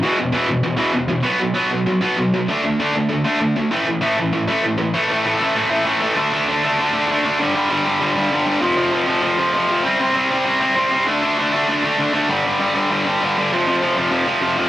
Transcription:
\new Staff \with { instrumentName = "Distorted electric guitar" } { \clef bass \time 4/4 \key a \mixolydian \tempo 4 = 196 <e, b, e>8 <e, b,>8 <e, b, e>8 <e, b,>8 <e, b,>8 <e, b, e>8 <e, b,>8 <e, b,>8 | <b, fis b>8 <b, fis>8 <b, fis b>8 <b, fis>8 <b, fis>8 <b, fis b>8 <b, fis>8 <b, fis>8 | <d a d'>8 <d a>8 <d a d'>8 <d a>8 <d a>8 <d a d'>8 <d a>8 <d a>8 | <a, e a>8 <a, e>8 <a, e a>8 <a, e>8 <a, e>8 <a, e a>8 <a, e>8 <a, e>8 |
<a, e a>8 <a, e a>8 <a, e a>8 <a, e a>8 <a, e a>8 <a, e a>8 <a, e a>8 <a, e a>8 | <d a d'>8 <d a d'>8 <d a d'>8 <d a d'>8 <d a d'>8 <d a d'>8 <d a d'>8 <d a d'>8 | <g, d g>8 <g, d g>8 <g, d g>8 <g, d g>8 <g, d g>8 <g, d g>8 <g, d g>8 <g, d g>8 | <f, c f>8 <f, c f>8 <f, c f>8 <f, c f>8 <f, c f>8 <f, c f>8 <f, c f>8 <f, c f>8 |
<c g c'>8 <c g c'>8 <c g c'>8 <c g c'>8 <c g c'>8 <c g c'>8 <c g c'>8 <c g c'>8 | <d a d'>8 <d a d'>8 <d a d'>8 <d a d'>8 <d a d'>8 <d a d'>8 <d a d'>8 <d a d'>8 | <g, d g>8 <g, d g>8 <g, d g>8 <g, d g>8 <g, d g>8 <g, d g>8 <g, d g>8 <g, d g>8 | <f, c f>8 <f, c f>8 <f, c f>8 <f, c f>8 <f, c f>8 <f, c f>8 <f, c f>8 <f, c f>8 | }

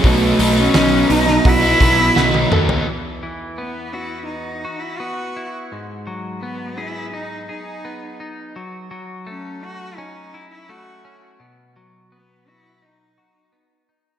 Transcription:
<<
  \new Staff \with { instrumentName = "Five-string banjo" } { \time 4/4 \key e \major \tempo 4 = 84 r4 dis'4 fis'4 fis'8 a'8 | r1 | r1 | r1 |
r1 | }
  \new Staff \with { instrumentName = "Cello" } { \time 4/4 \key e \major a8. cis'8. dis'8 e'4. r8 | r4 b8 e'8 dis'8. e'16 fis'8. r16 | r4 b8 e'8 dis'8 dis'4 r8 | r4 cis'8 fis'8 dis'8. e'16 fis'8. r16 |
r4 b8 e'8 dis'4. r8 | }
  \new Staff \with { instrumentName = "Clean electric guitar" } { \time 4/4 \key e \major r1 | e,8 e8 b8 fis'4 fis'8 b8 e'8 | gis,8 fis8 b8 gis'8 dis'8 gis'8 b8 dis'8 | fis8 fis8 a4 cis'8 e'8 a8 cis'8 |
b,8 fis8 b8 fis'8 dis'8 fis'8 b8 dis'8 | }
  \new Staff \with { instrumentName = "Overdriven electric guitar" } { \time 4/4 \key e \major <b, fis b dis'>8 <b, fis b dis'>16 <fis b dis'>16 <b, fis b dis'>4~ <b, fis b dis'>16 <fis b dis'>16 <b, fis b dis'>8 <b, fis b dis'>8 <b, fis b dis'>16 <fis b dis'>16 | r1 | r1 | r1 |
r1 | }
  \new Staff \with { instrumentName = "Picked electric bass" } { \clef bass \time 4/4 \key e \major b,,8 b,,8 b,,8 b,,8 b,,8 b,,8 b,,8 dis,8 | r1 | r1 | r1 |
r1 | }
  \new DrumStaff \with { instrumentName = "Drums" } \drummode { \time 4/4 <hho bd>8 hho8 <hho sn>8 hho16 sn16 <hho bd>8 <hho bd>8 sn16 tommh16 toml16 tomfh16 | r4 r4 r4 r4 | r4 r4 r4 r4 | r4 r4 r4 r4 |
r4 r4 r4 r4 | }
>>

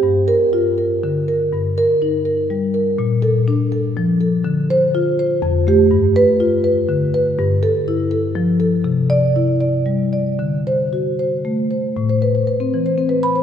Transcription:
\new Staff \with { instrumentName = "Marimba" } { \time 3/4 \key g \minor \tempo 4 = 121 << { r8 bes'4 r4. | r8 bes'4 r4. | r8 a'4 r4. | r8 c''4 r4 g'8 |
\key a \minor r8 b'4 r4. | r8 a'4 r4. | r8 d''4 r4. | r8 c''4 r4. |
r2 r8 b''8 | } \\ { g,4 f'8 bes'8 d8 bes'8 | g,4 ees'8 bes'8 g8 bes'8 | bes,4 d'8 a'8 f8 a'8 | d4 f'8 c''8 f,8 a8 |
g,4 f'8 b'8 d8 b'8 | g,4 e'8 a'8 f8 a'8 | c4 e'8 d''8 g8 d''8 | d4 fis'8 c''8 a8 c''8 |
a,16 c''16 b'16 c''16 b'16 c'16 e16 c''16 c'16 b'8 c''16 | } >> }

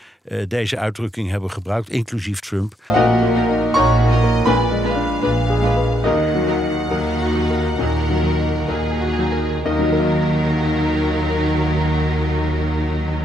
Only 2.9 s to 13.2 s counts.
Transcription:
<<
  \new Staff \with { instrumentName = "Violin section" } { \time 4/4 \key ees \minor \tempo 4 = 68 bes'4 ges'8 ees''8 d''8 f''4. | ges''2.~ ges''8 r8 | ees'1 | }
  \new Staff \with { instrumentName = "Violin section" } { \time 4/4 \key ees \minor bes'8 bes'8 bes'8 bes'8 ces''8 ces''8 ces''8 ces''8 | bes'8 bes'8 ees'4 bes'4 aes'4 | bes'1 | }
  \new Staff \with { instrumentName = "Grand piano" } { \time 4/4 \key ees \minor << { <ges' ees'' ges''>4 <des'' bes'' des'''>4 <ces'' aes'' ces'''>2 | <ees' bes' ees''>2.~ <ees' bes' ees''>8 r8 | <ees, ees ges ees' bes' ees''>1 | } \\ { \tuplet 3/2 { bes,8 bes8 ees'8 bes'8 ees'8 bes'8 bes,8 aes8 d'8 ces''8 aes'8 ces''8 } | \tuplet 3/2 { ees,8 ges8 ees'8 bes'8 ges'8 bes'8 bes,8 ges8 ees'8 bes'8 ges'8 bes'8 } | r1 | } >> }
  \new Staff \with { instrumentName = "Viola section" } { \time 4/4 \key ees \minor <bes ees'>8 <bes ees'>8 <bes ees'>8 <bes ees'>8 <aes d'>8 <aes d'>8 <aes d'>8 <aes d'>8 | <ges ees'>8 <ges ees'>8 <ges ees'>8 <ges ees'>8 <ges ees'>8 <ges ees'>8 <ges ees'>8 <ges ees'>8 | ges1 | }
  \new Staff \with { instrumentName = "Cello section" } { \clef bass \time 4/4 \key ees \minor bes,4 bes,4 bes,4 bes,4 | ees4 ees4 ees4 ees4 | ees1 | }
  \new Staff \with { instrumentName = "Double bass section" } { \clef bass \time 4/4 \key ees \minor bes,,4 bes,,4 bes,,4 bes,,4 | ees,4 ees,4 ees,4 ees,4 | ees,1 | }
>>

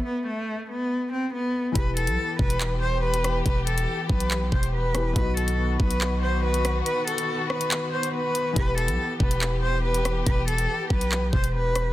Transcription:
<<
  \new Staff \with { instrumentName = "Cello" } { \time 4/4 \key e \minor \tempo 4 = 141 b8 a4 b4 c'8 b4 | b'8 a'4 b'4 c''8 b'4 | b'8 a'4 b'4 c''8 b'4 | b'8 a'4 b'4 c''8 b'4 |
b'8 a'4 b'4 c''8 b'4 | b'8 a'4 b'4 c''8 b'4 | b'8 a'4 b'4 c''8 b'4 | }
  \new Staff \with { instrumentName = "Felt piano" } { \time 4/4 \key e \minor <a a' e''>1 | <e e' g' b'>1~ | <e e' g' b'>2.~ <e e' g' b'>8 <e e' g' b'>8 | <b, b dis' fis'>1~ |
<b, b dis' fis'>1 | <e e' g' b'>1~ | <e e' g' b'>1 | }
  \new Staff \with { instrumentName = "String section" } { \time 4/4 \key e \minor << { r1 | <e g'>1~ | <e g'>1 | <dis fis'>1~ |
<dis fis'>1 | <e g'>1~ | <e g'>1 | } \\ { r1 | b1~ | b1~ | b1~ |
b1~ | b1~ | b1 | } >> }
  \new Staff \with { instrumentName = "808-style bass" } { \clef bass \time 4/4 \key e \minor r1 | e,,8. b,,16 r8 e,,2~ e,,8 | e,,4 r8 b,,4 e,,4. | b,,4. b,,2~ b,,8 |
r1 | e,,8. b,,16 r8 e,,2~ e,,8 | e,,4 r8 b,,4 e,,4. | }
  \new DrumStaff \with { instrumentName = "Drums" } \drummode { \time 4/4 r4 r4 r4 r4 | <hh bd>8 hh16 hh16 r8 bd16 hh16 hc4 r16 hh16 <hh ss>8 | <hh bd>8 hh16 hh16 r8 bd16 hh16 hc8 bd16 hh16 r8 <hh ss>8 | <hh bd>8 hh16 hh16 r8 bd16 hh16 hc4 r16 hh16 <hh ss>8 |
hh8 hh16 hh16 r8 ss16 hh16 hc8. hh16 r8 hh8 | <hh bd>8 hh16 hh16 r8 bd16 hh16 hc4 r16 hh16 <hh ss>8 | <hh bd>8 hh16 hh16 r8 bd16 hh16 hc8 bd16 hh16 r8 <hh ss>8 | }
>>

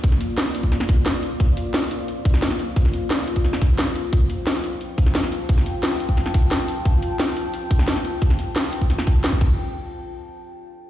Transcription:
<<
  \new Staff \with { instrumentName = "Ambient pad" } { \time 4/4 \key f \major \tempo 4 = 176 <bes f' c'' d''>1~ | <bes f' c'' d''>1~ | <bes f' c'' d''>1 | <f' g'' a''>1~ |
<f' g'' a''>1~ | <f' g'' a''>1~ | <f' g'' a''>2.~ <f' g'' a''>8 r8 | r1 | }
  \new DrumStaff \with { instrumentName = "Drums" } \drummode { \time 4/4 <hh bd>16 sn16 hh8 <hh sn>16 sn16 hh16 bd16 <hh sn>16 sn16 <hh bd>8 <hh sn>8 hh8 | <hh bd>8 hh8 <hh sn>16 sn16 hh8 hh8 <hh bd>16 sn16 <hh sn>16 sn16 hh8 | <hh bd>16 sn16 hh8 <hh sn>16 sn16 hh16 bd16 <hh sn>16 sn16 <hh bd>8 <hh sn>8 hh8 | <hh bd>8 hh8 <hh sn>16 sn16 hh8 hh8 <hh bd>16 sn16 <hh sn>16 sn16 hh8 |
<hh bd>16 sn16 hh8 <hh sn>16 sn16 hh16 bd16 <hh sn>16 sn16 <hh bd>8 <hh sn>8 hh8 | <hh bd>8 hh8 <hh sn>16 sn16 hh8 hh8 <hh bd>16 sn16 <hh sn>16 sn16 hh8 | <hh bd>16 sn16 hh8 <hh sn>16 sn16 hh16 bd16 <hh sn>16 sn16 <hh bd>8 <hh sn>16 bd16 <cymc bd>8 | r4 r4 r4 r4 | }
>>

